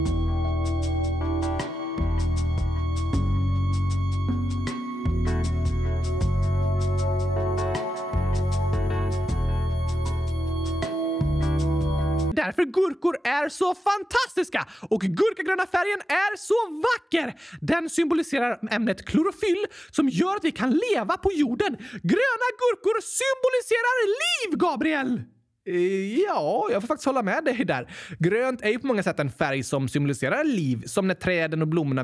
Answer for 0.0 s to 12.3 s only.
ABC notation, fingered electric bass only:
X:1
M:4/4
L:1/8
Q:"Swing 16ths" 1/4=78
K:Edor
V:1 name="Fingered electric bass" clef=bass
E,,,4 z E,,,3 | F,,,4 z E,,,3 | F,,,4 z F,,,3 | E,,,4 z D,,3 |]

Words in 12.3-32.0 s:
därför gurkor är så fantastiska! Och gurkagröna färgen är så vacker! Den symboliserar ämnet klorofyll som gör att vi kan leva på jorden. Gröna gurkor symboliserar liv, Gabriel! Eh, ja, jag får faktiskt hålla med dig där. Grönt är ju på många sätt en färg som symboliserar liv, som när träden och blommorna